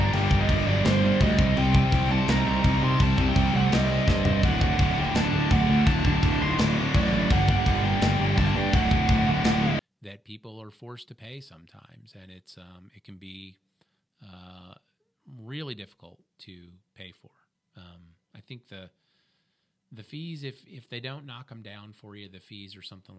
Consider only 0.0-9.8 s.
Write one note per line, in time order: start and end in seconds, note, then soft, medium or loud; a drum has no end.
0.00 0.10 G2 loud
0.00 0.11 D3 loud
0.00 0.13 G3 loud
0.00 0.11 D4 medium
0.00 0.11 A#5 medium
0.12 0.26 G1 medium
0.12 0.28 G2 medium
0.12 0.29 D3 loud
0.12 0.30 G3 loud
0.12 0.38 A#3 medium
0.12 0.38 G5 medium
0.12 crash medium
0.29 0.44 G1 medium
0.29 0.47 G2 medium
0.29 0.48 D3 medium
0.29 0.49 G3 loud
0.29 kick medium
0.40 0.65 G3 medium
0.40 0.67 D#5 loud
0.49 0.62 G1 medium
0.49 0.65 G2 medium
0.49 0.66 D3 medium
0.49 0.67 G3 loud
0.49 kick medium
0.49 crash medium
0.66 0.80 G1 medium
0.66 0.83 G2 medium
0.66 0.83 D3 medium
0.66 0.83 F#3 medium
0.66 0.85 G3 loud
0.66 0.85 D5 medium
0.84 1.11 G1 loud
0.84 1.01 G2 loud
0.84 1.01 D3 loud
0.84 1.17 G3 medium
0.84 1.03 G3 loud
0.84 1.18 C5 medium
0.84 snare loud
0.84 crash medium
1.02 1.19 G2 medium
1.02 1.20 D3 medium
1.02 1.21 G3 loud
1.20 1.34 D2 medium
1.20 1.37 G2 medium
1.20 1.37 D3 medium
1.20 1.54 G3 medium
1.20 1.38 G3 medium
1.20 1.58 D#5 medium
1.20 kick medium
1.20 crash medium
1.38 1.52 C2 medium
1.38 1.54 C3 medium
1.38 1.55 G3 loud
1.38 1.56 C4 loud
1.38 kick loud
1.55 1.83 C2 medium
1.55 1.73 C3 loud
1.55 1.74 G3 loud
1.55 1.74 C4 loud
1.55 1.73 C4 medium
1.55 1.75 G5 loud
1.55 crash medium
1.73 1.91 C3 medium
1.73 1.91 G3 medium
1.73 1.92 C4 loud
1.73 2.08 C4 medium
1.73 2.08 G5 loud
1.73 kick medium
1.91 2.19 C2 medium
1.91 2.08 C3 medium
1.91 2.09 G3 loud
1.91 2.10 C4 loud
1.91 kick medium
1.91 crash medium
2.09 2.26 C3 medium
2.09 2.27 G3 medium
2.09 2.28 C4 loud
2.09 2.27 C4 medium
2.09 2.29 A5 medium
2.27 2.41 C2 medium
2.27 2.44 C3 loud
2.27 2.45 G3 loud
2.27 2.45 C4 loud
2.27 2.79 D#4 medium
2.27 2.84 A#5 loud
2.27 snare loud
2.27 crash medium
2.45 2.59 C2 medium
2.45 2.61 C3 loud
2.45 2.62 G3 loud
2.45 2.62 C4 loud
2.62 2.77 C2 medium
2.62 2.80 C3 medium
2.62 2.81 G3 medium
2.62 2.81 C4 medium
2.62 kick medium
2.62 crash medium
2.81 2.98 C3 medium
2.81 2.95 C3 loud
2.81 2.98 G3 loud
2.81 2.99 C4 medium
2.81 3.02 D#4 medium
2.81 3.02 C6 medium
2.99 3.13 C2 medium
2.99 3.16 C3 medium
2.99 3.16 G3 loud
2.99 3.17 C4 loud
2.99 3.27 C4 medium
2.99 3.29 A5 loud
2.99 kick loud
2.99 crash medium
3.17 3.31 C2 loud
3.17 3.34 C3 medium
3.17 3.34 G3 medium
3.17 3.35 C4 loud
3.17 kick medium
3.28 3.53 A#3 medium
3.28 3.55 G5 loud
3.35 3.49 C2 medium
3.35 3.52 C3 medium
3.35 3.52 G3 loud
3.35 3.53 C4 loud
3.35 kick medium
3.35 crash medium
3.53 3.67 C2 medium
3.53 3.69 C3 medium
3.53 3.70 G3 medium
3.53 3.72 A3 medium
3.53 3.71 C4 loud
3.53 3.73 F#5 medium
3.70 3.98 C2 medium
3.70 3.88 C3 medium
3.70 3.88 G3 loud
3.70 4.06 G3 medium
3.70 3.89 C4 loud
3.70 4.09 D#5 medium
3.70 snare loud
3.70 crash medium
3.89 4.05 C3 medium
3.89 4.06 G3 medium
3.89 4.07 C4 medium
4.07 4.20 G2 medium
4.07 4.23 C3 medium
4.07 4.24 G3 medium
4.07 4.42 G3 medium
4.07 4.24 C4 medium
4.07 4.42 D#5 medium
4.07 kick medium
4.07 snare medium
4.24 4.39 G2 medium
4.24 4.41 C3 medium
4.24 4.42 G3 medium
4.24 4.42 C4 medium
4.24 floor tom medium
4.43 4.70 D1 loud
4.43 4.60 D2 loud
4.43 4.60 A2 loud
4.43 4.61 D3 loud
4.43 4.60 A3 medium
4.43 4.62 F#5 loud
4.43 kick loud
4.43 crash medium
4.60 4.77 D2 medium
4.60 4.77 A2 medium
4.60 4.79 D3 medium
4.60 4.95 A3 medium
4.60 4.99 F#5 medium
4.60 kick medium
4.78 5.05 D1 loud
4.78 4.96 D2 medium
4.78 4.96 A2 loud
4.78 4.97 D3 loud
4.78 kick medium
4.78 crash medium
4.96 5.12 D2 medium
4.96 5.13 A2 medium
4.96 5.14 D3 medium
4.96 5.17 A#3 medium
4.96 5.16 G5 loud
5.14 5.28 D1 medium
5.14 5.31 D2 loud
5.14 5.32 A2 loud
5.14 5.32 D3 loud
5.14 5.52 D4 medium
5.14 5.52 A5 loud
5.14 snare loud
5.14 crash medium
5.32 5.46 D1 medium
5.32 5.49 D2 medium
5.32 5.50 A2 medium
5.32 5.51 D3 loud
5.50 5.64 D1 loud
5.50 5.66 D2 medium
5.50 5.67 A2 medium
5.50 5.68 D3 loud
5.50 5.85 A3 medium
5.50 5.87 F#5 medium
5.50 kick medium
5.50 crash soft
5.68 5.84 D2 medium
5.68 5.82 D2 loud
5.68 5.84 A2 medium
5.68 5.85 D3 loud
5.85 6.00 D1 loud
5.85 6.02 D2 medium
5.85 6.02 A2 loud
5.85 6.03 D3 loud
5.85 6.04 A5 loud
5.85 kick loud
5.85 crash medium
5.89 6.05 D4 medium
6.03 6.18 D1 loud
6.03 6.20 D2 medium
6.03 6.20 A2 loud
6.03 6.21 D3 medium
6.03 6.42 A5 loud
6.03 kick medium
6.07 6.39 D4 medium
6.21 6.36 D1 medium
6.21 6.38 D2 medium
6.21 6.39 A2 medium
6.21 6.39 D3 loud
6.21 kick medium
6.21 crash medium
6.39 6.54 D1 medium
6.39 6.55 D2 medium
6.39 6.56 A2 medium
6.39 6.57 D3 loud
6.39 6.58 D#4 medium
6.39 6.58 C6 loud
6.57 6.85 D1 medium
6.57 6.75 D2 loud
6.57 6.76 A2 loud
6.57 6.76 D3 loud
6.57 6.92 F#4 medium
6.57 snare loud
6.57 crash medium
6.61 6.97 D6 loud
6.76 6.92 D2 loud
6.76 6.93 A2 medium
6.76 6.93 D3 loud
6.93 7.08 A1 medium
6.93 7.11 D2 medium
6.93 7.11 A2 medium
6.93 7.12 D3 medium
6.93 7.28 F#3 medium
6.93 7.32 D5 loud
6.93 kick medium
6.93 crash medium
7.12 7.25 A1 loud
7.12 7.29 D2 medium
7.12 7.29 A2 loud
7.12 7.29 D3 loud
7.30 7.56 G1 loud
7.30 7.46 G2 medium
7.30 7.47 D3 loud
7.30 7.47 G3 loud
7.30 7.47 A#3 medium
7.30 7.48 F#5 loud
7.30 kick loud
7.30 crash medium
7.47 7.64 G2 medium
7.47 7.65 D3 medium
7.47 7.65 G3 loud
7.47 7.82 A#3 medium
7.47 7.84 F#5 loud
7.47 kick medium
7.65 7.92 G1 medium
7.65 7.82 G2 loud
7.65 7.82 D3 loud
7.65 7.83 G3 loud
7.65 kick medium
7.65 crash medium
7.83 8.00 G2 medium
7.83 8.01 D3 loud
7.83 8.01 G3 loud
7.83 8.34 A#3 medium
7.83 8.34 G5 loud
8.01 8.15 G1 medium
8.01 8.19 G2 medium
8.01 8.19 D3 loud
8.01 8.20 G3 loud
8.01 snare loud
8.01 crash medium
8.19 8.32 G1 medium
8.19 8.36 G2 loud
8.19 8.36 D3 loud
8.19 8.37 G3 loud
8.37 8.51 G1 medium
8.37 8.54 G2 medium
8.37 8.54 D3 medium
8.37 8.55 G3 medium
8.37 8.54 D4 medium
8.37 8.57 A5 loud
8.37 kick medium
8.37 crash medium
8.54 8.72 G2 medium
8.54 8.68 G2 medium
8.54 8.72 D3 medium
8.54 8.73 G3 loud
8.54 8.72 A#3 medium
8.54 8.74 G5 loud
8.72 8.86 D1 loud
8.72 8.89 D2 loud
8.72 8.90 A2 loud
8.72 8.90 D3 medium
8.72 9.76 A3 medium
8.72 9.77 F#5 medium
8.72 kick loud
8.72 crash medium
8.90 9.04 D1 loud
8.90 9.07 D2 medium
8.90 9.08 A2 medium
8.90 9.09 D3 loud
8.90 kick medium
9.09 9.22 D1 medium
9.09 9.24 D2 loud
9.09 9.25 A2 loud
9.09 9.26 D3 loud
9.09 kick medium
9.09 crash medium
9.25 9.40 D1 medium
9.25 9.43 D2 medium
9.25 9.43 A2 medium
9.25 9.44 D3 medium
9.44 9.71 D1 medium
9.44 9.61 D2 loud
9.44 9.62 A2 loud
9.44 9.62 D3 loud
9.44 snare loud
9.44 crash medium
9.62 9.78 D2 medium
9.62 9.79 A2 loud
9.62 9.79 D3 loud